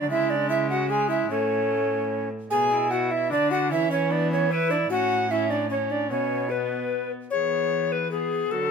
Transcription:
0.09 cello C#3, viola G#3, recorder E4 E5
0.30 recorder E4 D5
0.35 recorder D4
0.50 recorder E4 E5
0.70 recorder F#4 F#5
0.90 viola G#3, recorder G#4 G#5
1.08 recorder E4 E5
1.30 cello A2, viola A3, recorder C#4 C#5
2.50 cello B2, viola B3, recorder G#4 G#5
2.71 viola E4
2.91 recorder F#4 F#5
3.11 recorder E4 E5
3.30 cello D3, viola D4, recorder D4 D5
3.51 recorder F#4 F#5
3.70 cello E3, viola C#4, recorder E4 E5
3.90 recorder C#4 C#5
4.10 viola B3, recorder D4 D5
4.30 recorder C#4 C#5
4.50 viola E4, recorder B4
4.70 recorder D4 D5
4.90 cello A2, viola C#4, recorder F#4 F#5
5.30 viola C#4, recorder E4 E5
5.50 recorder D4 D5
5.69 recorder C#4 C#5, viola C#4
5.89 recorder D4 D5
6.09 cello B2, viola B3, recorder C#4 C#5
6.49 viola B3, recorder B4
7.30 cello E3, viola B3, recorder G#4 C#5
7.92 recorder B4
8.11 viola B3, recorder G#4
8.51 cello D3, viola F#3, recorder F#4 A4

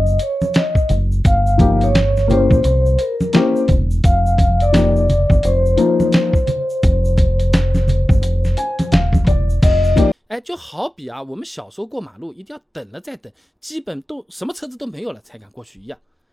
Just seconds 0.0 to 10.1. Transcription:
Already playing: fingered electric bass F#1, vibraphone D#5
0.06 shaker
0.19 vibraphone C#5, closed hi-hat, shaker
0.42 high conga, shaker
0.54 vibraphone D#5, snare, closed hi-hat, shaker
0.75 kick, shaker
0.89 fingered electric bass F#1, closed hi-hat, low conga, shaker
1.12 shaker
1.25 fingered electric bass G1, vibraphone F5, kick, closed hi-hat, shaker
1.47 shaker
1.58 upright piano F3 A#3 D#4 G4, kick, closed hi-hat, high conga, shaker
1.81 vibraphone C#5, closed hi-hat, shaker
1.95 snare, closed hi-hat, shaker
2.17 snare, shaker
2.28 upright piano A#3 C#4 E4 G4, vibraphone C5, closed hi-hat, low conga, shaker
2.51 fingered electric bass A#1, kick, high conga, shaker
2.64 fingered electric bass C2, closed hi-hat, shaker
2.86 shaker
2.99 vibraphone A#4, closed hi-hat, shaker
3.21 high conga, shaker
3.33 upright piano A#3 C#4 E4 G4, vibraphone C5, snare, closed hi-hat, shaker
3.56 shaker
3.68 fingered electric bass E1, kick, closed hi-hat, low conga, shaker
3.91 shaker
4.04 fingered electric bass F1, vibraphone F5, kick, closed hi-hat, shaker
4.26 shaker
4.38 kick, closed hi-hat, high conga, shaker
4.60 vibraphone D5, closed hi-hat, shaker
4.72 upright piano F3 A#3 D#4 G4, snare, closed hi-hat, shaker
4.96 shaker
5.09 closed hi-hat, low conga, shaker
5.30 fingered electric bass G1, kick, high conga, shaker
5.43 fingered electric bass F1, vibraphone C5, closed hi-hat, shaker
5.66 shaker
5.77 upright piano F3 A#3 D#4 F4, closed hi-hat, shaker
6.00 high conga, shaker
6.12 snare, closed hi-hat, shaker
6.33 kick, shaker
6.47 closed hi-hat, low conga, shaker
6.70 shaker
6.83 fingered electric bass F1, kick, closed hi-hat, shaker
7.05 shaker
7.17 kick, closed hi-hat, high conga, shaker
7.40 closed hi-hat, shaker
7.53 snare, closed hi-hat, shaker
7.74 snare, high conga, shaker
7.88 closed hi-hat, low conga, shaker
8.09 fingered electric bass G1, kick, high conga, shaker
8.23 fingered electric bass F1, closed hi-hat, shaker
8.44 snare, shaker
8.57 upright piano G#5, closed hi-hat, shaker
8.79 closed hi-hat, high conga, shaker
8.92 fingered electric bass D#1, upright piano F5, snare, closed hi-hat, low conga, shaker
9.13 kick, high conga, shaker
9.27 fingered electric bass E1, upright piano D5, kick, closed hi-hat, low conga, shaker
9.50 shaker
9.63 fingered electric bass F1, vibraphone D#5, kick, closed hi-hat, crash, shaker
9.84 shaker
9.96 upright piano F3 A#3 D#4 G4, vibraphone D5, kick, closed hi-hat, shaker

